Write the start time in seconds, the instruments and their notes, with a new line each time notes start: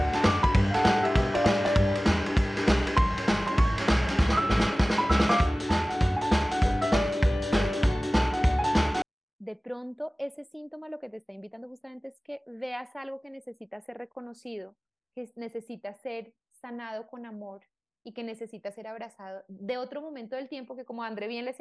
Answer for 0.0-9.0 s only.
Already playing: upright bass D2, steel-string acoustic guitar A3 D4 F#4 A4, upright piano F#5
0.13 steel-string acoustic guitar D4 F#4 A4, upright piano A5, muted upright bass stroke, snare, ride
0.24 upright bass F#2, steel-string acoustic guitar D3 A3 D4 F#4 A4, upright piano D6, snare, ride
0.43 steel-string acoustic guitar D4 F#4 A4, upright piano B5, kick, ride
0.54 upright bass G2, steel-string acoustic guitar G3 D4 G4 B4, kick, ride
0.71 upright piano A4 F5 F#5, snare, ride
0.75 steel-string acoustic guitar D4 G4 B4, muted upright bass stroke
0.84 upright bass A2, steel-string acoustic guitar G3 D4 G4 B4, upright piano A4 F#5, snare, ride
1.03 upright piano G4 E5, steel-string acoustic guitar G4 B4, muted upright bass stroke, ride
1.07 steel-string acoustic guitar D4
1.16 upright bass B2, steel-string acoustic guitar G3 D4 G4 B4, upright piano G4 E5, kick, snare, ride
1.34 steel-string acoustic guitar D4 G4 B4, upright piano F4 D5, muted upright bass stroke, ride
1.44 upright bass A2, steel-string acoustic guitar G3 D4 G4 B4, upright piano F4 D5, snare, ride
1.65 steel-string acoustic guitar D4 B4, upright piano D5, muted upright bass stroke, snare, ride
1.76 upright bass G2, steel-string acoustic guitar G3 D4 G4 B4, kick, ride
1.95 steel-string acoustic guitar D4 G4 B4, ride
2.06 upright bass E2, steel-string acoustic guitar G3 D4 G4 B4, snare, ride
2.26 steel-string acoustic guitar D4 G4 B4, muted upright bass stroke, ride
2.36 steel-string acoustic guitar G3 D4 G4 B4, kick, ride
2.56 steel-string acoustic guitar D4 G4 B4, muted upright bass stroke, snare, ride
2.67 upright bass B1, steel-string acoustic guitar G3 D4 G4 B4, snare, ride
2.87 steel-string acoustic guitar D4 G4 B4, muted upright bass stroke, ride
2.97 upright bass A1, steel-string acoustic guitar A2 E3 G3 C#4 E4 C#5, upright piano C6, kick, ride
3.17 steel-string acoustic guitar G3 C#4 E4 C#5, muted upright bass stroke, ride
3.28 upright bass G1, steel-string acoustic guitar A2 E3 G3 C#4 E4 C#5, snare, ride
3.47 steel-string acoustic guitar G3 C#4 E4 C#5, upright piano C6, muted upright bass stroke, ride
3.58 upright bass A1, steel-string acoustic guitar G3 C#4 E4, upright piano C#6, kick, ride
3.63 steel-string acoustic guitar C#5
3.78 steel-string acoustic guitar G3 C#4 E4 C#5, muted upright bass stroke, snare, ride
3.88 upright bass B1, steel-string acoustic guitar A2 E3 G3 C#4 E4 C#5, snare, ride
4.08 steel-string acoustic guitar G3 C#4 E4 C#5, muted upright bass stroke, snare, ride
4.19 upright bass C#2, steel-string acoustic guitar A2 E3 G3 C#4 E4 C#5, kick, snare
4.29 snare
4.33 upright piano D#6
4.37 steel-string acoustic guitar E4 C#5, upright piano E6
4.42 steel-string acoustic guitar G3 C#4
4.49 upright bass A1, steel-string acoustic guitar A2 E3 G3 C#4 E4 C#5, snare
4.59 snare
4.69 steel-string acoustic guitar G3 C#4 E4 C#5, muted upright bass stroke
4.79 steel-string acoustic guitar G3 C#4 E4 C#5, kick, snare
4.89 snare
4.98 steel-string acoustic guitar C#4 E4 C#5, upright piano B5
5.02 steel-string acoustic guitar G3
5.09 upright bass C#2, steel-string acoustic guitar A2 E3 G3 C#4 E4 C#5, upright piano E6, snare
5.20 snare
5.29 steel-string acoustic guitar G3 C#4 E4 C#5, upright piano F5 D6, muted upright bass stroke, snare
5.40 upright bass D2, steel-string acoustic guitar D3 A3 D4 F#4 A4, kick, closed hi-hat
5.59 steel-string acoustic guitar D4 F#4 A4, muted upright bass stroke, closed hi-hat
5.69 upright bass E2, steel-string acoustic guitar A3 D4 F#4, upright piano A5, snare, closed hi-hat
5.74 steel-string acoustic guitar A4
5.90 steel-string acoustic guitar D4 F#4 A4, upright piano F#5, muted upright bass stroke, closed hi-hat
6.00 upright bass F#2, steel-string acoustic guitar D3 A3 D4 F#4 A4, kick, closed hi-hat
6.16 upright piano G#5
6.21 steel-string acoustic guitar D4 F#4 A4, upright piano A5, muted upright bass stroke, closed hi-hat
6.31 upright bass D2, steel-string acoustic guitar A3 D4 F#4 A4, snare, closed hi-hat
6.51 steel-string acoustic guitar D4 F#4 A4, upright piano F#5, closed hi-hat
6.62 upright bass G1, steel-string acoustic guitar G3 D4 G4 B4, kick, closed hi-hat
6.81 steel-string acoustic guitar D4 G4 B4, upright piano E5, closed hi-hat
6.92 upright bass A1, steel-string acoustic guitar G3 D4 G4 B4, upright piano D5, snare, closed hi-hat
7.11 steel-string acoustic guitar G4 B4, muted upright bass stroke, closed hi-hat
7.15 steel-string acoustic guitar D4
7.23 upright bass B1, steel-string acoustic guitar G3 D4 G4 B4, kick, closed hi-hat
7.41 steel-string acoustic guitar D4 G4 B4, muted upright bass stroke, closed hi-hat
7.52 upright bass G1, steel-string acoustic guitar G3 D4 G4 B4, snare, closed hi-hat
7.72 steel-string acoustic guitar D4 G4 B4, muted upright bass stroke, closed hi-hat
7.83 upright bass A1, steel-string acoustic guitar D3 A3 D4 F#4 A4, kick, closed hi-hat
8.02 steel-string acoustic guitar D4 F#4 A4, muted upright bass stroke, closed hi-hat
8.12 upright bass B1, steel-string acoustic guitar A3 D4 F#4 A4, upright piano A5, snare, closed hi-hat
8.32 steel-string acoustic guitar D4 F#4 A4, upright piano F#5, muted upright bass stroke, closed hi-hat
8.43 upright bass C#2, steel-string acoustic guitar D3 A3 D4 F#4 A4, kick, closed hi-hat
8.59 steel-string acoustic guitar F#4 A4, upright piano G#5
8.64 steel-string acoustic guitar D4, upright piano A5, closed hi-hat
8.72 upright bass D2, steel-string acoustic guitar A3 D4 F#4 A4, snare, closed hi-hat
8.93 steel-string acoustic guitar D4 F#4 A4, upright piano F#5, snare, closed hi-hat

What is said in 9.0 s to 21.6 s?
De pronto, ese síntoma lo que te está invitando justamente es que veas algo que necesita ser reconocido, que necesita ser sanado con amor y que necesita ser abrazado de otro momento del tiempo que, como André bien les